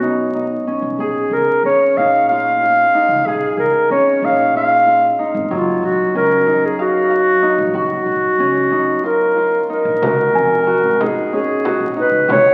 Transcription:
0.00 0.55 B2 medium
0.00 0.37 F#3 medium
0.00 2.47 B3 medium
0.00 0.67 C#4 medium
0.00 0.34 D#4 medium
0.00 0.61 F#4 medium
0.00 1.16 F#4 medium
0.35 1.98 D#4 medium
0.67 1.65 C#4 medium
0.82 0.94 B1 medium
0.98 1.23 A#1 medium
0.98 1.34 G#4 medium
0.98 3.27 G#4 medium
1.31 1.43 C#2 medium
1.31 1.65 A#4 medium
1.64 1.88 F2 medium
1.64 3.91 C#4 medium
1.64 1.99 C#5 medium
1.97 2.82 A#2 medium
1.97 2.94 D#4 medium
1.97 2.28 F5 medium
2.29 2.63 F4 medium
2.29 3.28 F5 medium
2.63 4.55 F4 medium
2.94 4.23 D#4 medium
3.09 3.21 C#2 medium
3.26 3.50 A#1 medium
3.26 3.58 G#4 medium
3.26 5.55 G#4 medium
3.57 3.70 C#2 medium
3.57 3.88 A#4 medium
3.90 4.14 F2 medium
3.90 6.15 C#4 medium
3.90 4.27 C#5 medium
4.22 5.07 A#2 medium
4.22 5.18 D#4 medium
4.22 4.56 F5 medium
4.55 4.86 F4 medium
4.55 5.21 F5 medium
4.87 5.57 F4 medium
5.19 6.46 D#4 medium
5.34 5.47 G#1 medium
5.51 5.75 F#1 medium
5.51 9.41 F#3 medium
5.51 5.86 F4 medium
5.83 5.95 A#1 medium
5.83 6.16 F#4 medium
6.15 6.39 C#2 medium
6.15 8.39 C#4 medium
6.15 6.67 A#4 medium
6.47 7.32 F#2 medium
6.47 7.42 D#4 medium
6.65 6.80 G#4 medium
6.79 7.72 F#4 medium
6.79 7.10 F5 medium
7.11 7.81 F5 medium
7.42 8.72 D#4 medium
7.58 7.71 A#1 medium
7.73 7.98 F#1 medium
7.73 9.10 F#4 medium
7.73 9.01 F#4 medium
8.06 8.19 A#1 medium
8.38 8.63 C#2 medium
8.38 11.29 C#4 medium
8.70 9.58 F#2 medium
8.70 9.69 D#4 medium
9.04 9.37 F4 medium
9.04 9.67 A#4 medium
9.37 10.08 F4 soft
9.70 11.00 D#4 medium
9.70 11.04 A#4 medium
9.85 9.98 A#1 medium
10.02 10.34 C#2 medium
10.02 10.66 F#4 medium
10.02 frame drum medium
10.34 10.71 F2 medium
10.34 11.86 G#5 medium
10.67 11.64 F#4 medium
10.83 11.08 G#1 medium
11.00 11.96 D#4 medium
11.00 11.34 G#4 medium
11.00 frame drum soft
11.33 12.54 C#4 medium
11.33 11.94 G#4 medium
11.33 frame drum soft
11.65 12.28 F#4 medium
11.65 frame drum soft
11.80 12.05 A#1 medium
11.96 12.54 D#4 medium
11.96 12.28 B4 medium
12.11 12.24 C#2 medium
12.28 12.40 C#2 medium
12.28 12.54 F#4 medium
12.28 12.54 C#5 medium
12.28 frame drum medium

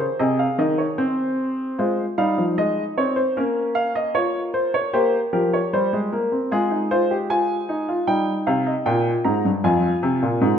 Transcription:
0.00 0.20 C5 medium
0.19 0.44 C3 medium
0.19 1.74 G#4 medium
0.19 0.39 D#5 medium
0.39 0.59 F5 medium
0.58 0.83 D#3 medium
0.58 0.79 D#5 medium
0.78 0.98 C#5 medium
0.98 1.76 C4 medium
0.98 1.76 C5 medium
1.79 2.03 G#3 medium
1.79 2.03 F4 medium
1.79 2.03 C5 medium
2.18 2.37 G3 medium
2.18 3.33 D#4 medium
2.18 2.43 F5 medium
2.38 2.57 F3 medium
2.58 2.82 G#3 medium
2.58 2.82 D#5 medium
2.98 3.22 C4 medium
2.98 3.17 C#5 medium
3.16 3.36 C5 medium
3.37 4.91 A#3 medium
3.37 4.13 C#4 medium
3.37 3.61 A#4 medium
3.75 3.95 F5 medium
3.96 4.15 D#5 medium
4.15 4.92 F4 medium
4.15 4.40 C#5 medium
4.54 4.74 C5 medium
4.74 4.94 C#5 medium
4.93 5.19 A#3 medium
4.93 5.18 G4 medium
4.93 5.18 C5 medium
5.33 5.58 F3 medium
5.33 6.48 G4 medium
5.33 5.53 A#4 medium
5.53 5.73 C#5 medium
5.73 5.92 G3 medium
5.73 5.98 C5 medium
5.93 6.12 G#3 medium
6.12 6.32 A#3 medium
6.12 6.37 A#4 medium
6.32 6.51 C4 medium
6.51 8.05 G#3 medium
6.51 6.71 F4 medium
6.51 6.76 G#4 loud
6.71 6.90 D#4 medium
6.91 7.10 F4 medium
6.91 7.15 C5 loud
7.11 7.30 G4 medium
7.30 7.54 F4 medium
7.30 8.06 G#5 medium
7.69 7.88 D#4 medium
7.89 8.08 F4 medium
8.07 8.32 G3 medium
8.07 9.61 D#4 medium
8.07 8.32 G5 medium
8.47 8.72 C3 loud
8.47 8.66 F5 medium
8.67 8.86 D#5 medium
8.86 9.11 A#2 medium
8.86 9.11 G5 medium
9.24 9.45 G#2 medium
9.24 9.49 A#5 medium
9.45 9.64 G2 medium
9.64 9.89 F2 medium
9.64 10.58 F4 medium
9.64 10.58 G#5 medium
10.03 10.22 C3 loud
10.22 10.42 A#2 medium
10.41 10.58 G#2 medium

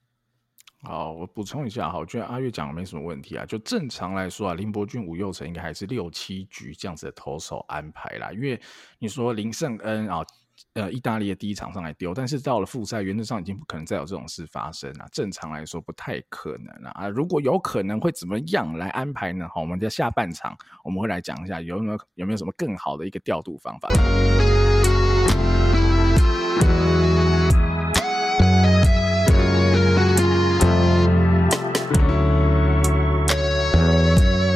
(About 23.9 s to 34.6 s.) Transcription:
23.90 25.27 F#3 medium
23.90 25.25 G#4 medium
23.94 25.25 F#1 medium
23.94 25.28 G#3 medium
23.94 25.29 A#3 medium
23.94 25.29 C#4 medium
23.94 25.28 F#4 medium
23.94 24.39 A#4 medium
23.94 25.27 F5 medium
23.94 25.27 A#5 medium
23.94 kick loud
23.94 closed hi-hat medium
23.98 25.30 F5 medium
24.40 24.81 G#4 medium
24.84 25.29 F#4 medium
24.84 closed hi-hat medium
25.26 26.14 F1 medium
25.26 26.60 F3 medium
25.26 26.61 G3 medium
25.26 26.62 A3 medium
25.26 25.74 F4 medium
25.26 26.61 A4 medium
25.26 26.60 E5 medium
25.26 26.60 G5 medium
25.26 26.61 E6 medium
25.26 closed hi-hat medium
25.30 26.63 C4 medium
25.30 26.63 E5 medium
25.30 clap loud
25.74 26.18 E4 medium
26.17 26.59 F4 medium
26.17 kick medium
26.17 closed hi-hat medium
26.56 29.22 E3 medium
26.56 29.23 F#3 medium
26.61 27.91 E2 loud
26.61 29.25 G#3 medium
26.61 27.47 F#4 medium
26.61 30.57 G#4 medium
26.61 29.26 E5 medium
26.61 30.58 G#5 medium
26.61 29.26 D#6 medium
26.61 kick loud
26.61 closed hi-hat medium
26.65 29.26 B3 medium
26.65 29.28 E4 medium
27.50 kick medium
27.50 closed hi-hat medium
27.94 28.38 F#5 loud
27.94 muted fretless electric bass stroke soft
27.94 clap loud
27.94 closed hi-hat medium
28.39 29.24 F#2 medium
28.39 28.64 F#5 loud
28.64 28.85 D#5 medium
28.83 29.26 E5 loud
28.83 kick loud
28.83 closed hi-hat medium
29.26 30.58 F#2 loud
29.26 30.61 C#3 medium
29.26 30.61 F#3 medium
29.26 30.62 G#3 medium
29.26 31.92 F4 medium
29.26 30.60 A#5 medium
29.26 kick loud
29.26 closed hi-hat medium
29.30 30.63 A#3 medium
29.30 29.37 E4 medium
29.30 29.75 C#5 medium
29.39 30.67 F4 medium
29.74 29.94 A#4 medium
29.97 30.18 F#4 medium
30.17 31.03 F4 medium
30.17 closed hi-hat medium
30.60 31.47 F2 loud
30.60 31.94 C3 medium
30.60 31.95 F3 medium
30.60 31.96 G3 medium
30.60 31.94 G4 medium
30.60 31.94 E5 medium
30.60 31.94 A5 medium
30.60 closed hi-hat medium
30.64 31.95 A3 medium
30.64 31.97 E5 medium
31.51 snare loud
31.51 closed hi-hat medium
31.75 snare medium
31.90 34.55 D3 medium
31.90 34.56 F#3 medium
31.95 33.69 D2 medium
31.95 34.56 A3 medium
31.95 34.56 F#4 medium
31.95 34.56 C#5 medium
31.95 34.56 E5 medium
31.95 34.56 C#6 medium
31.95 kick loud
31.95 closed hi-hat medium
31.99 34.56 C#4 medium
31.99 32.05 D4 medium
32.09 34.56 E4 medium
32.84 closed hi-hat medium
33.28 34.56 C#5 medium
33.28 clap loud
33.28 closed hi-hat medium
33.74 34.17 E2 medium
34.17 34.56 F#2 medium
34.17 kick medium
34.17 closed hi-hat medium

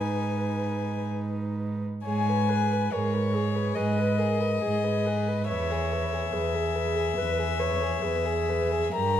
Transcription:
0.00 1.80 G#2 soft
0.00 1.80 D#4 soft
0.00 1.84 B4 soft
0.00 1.07 G#5 medium
2.05 2.83 G#2 medium
2.05 2.31 G#4 soft
2.05 2.51 C#5 soft
2.05 2.94 G#5 medium
2.29 2.50 B4 soft
2.49 2.74 G#4 soft
2.49 2.95 B4 soft
2.73 2.92 B4 soft
2.92 3.68 G#2 medium
2.92 3.15 G#4 soft
2.92 3.37 A#4 soft
2.92 3.77 C#5 medium
3.14 3.36 B4 soft
3.34 3.57 G#4 soft
3.34 3.78 G#4 soft
3.55 3.76 B4 soft
3.75 4.53 G#2 soft
3.75 4.00 G#4 soft
3.75 4.21 B4 soft
3.75 5.48 D#5 medium
3.98 4.20 B4 soft
4.19 4.42 G#4 soft
4.19 4.63 A#4 soft
4.40 4.61 B4 soft
4.62 5.40 G#2 soft
4.62 5.07 G#4 soft
4.62 4.85 G#4 soft
4.84 5.07 B4 soft
5.06 5.29 G#4 soft
5.06 5.48 B4 medium
5.27 5.48 B4 soft
5.48 6.24 E2 medium
5.48 5.72 B4 soft
5.48 6.35 C#5 medium
5.48 8.90 E5 medium
5.71 5.94 G#4 soft
5.93 6.15 B4 soft
6.13 6.34 G#4 soft
6.33 7.08 E2 soft
6.33 7.20 G#4 medium
6.33 6.56 B4 soft
6.55 6.77 G#4 soft
6.75 6.97 B4 soft
6.95 7.17 G#4 soft
7.17 7.92 E2 medium
7.17 7.39 B4 soft
7.17 7.61 B4 soft
7.38 7.61 G#4 soft
7.59 7.83 B4 soft
7.59 8.04 C#5 medium
7.82 8.03 G#4 soft
8.02 8.84 E2 soft
8.02 8.94 G#4 medium
8.02 8.27 B4 soft
8.25 8.51 G#4 soft
8.49 8.73 B4 soft
8.71 8.94 G#4 soft
8.94 9.20 G2 medium
8.94 9.20 G4 soft
8.94 9.20 A#4 medium
8.94 9.20 A#5 medium

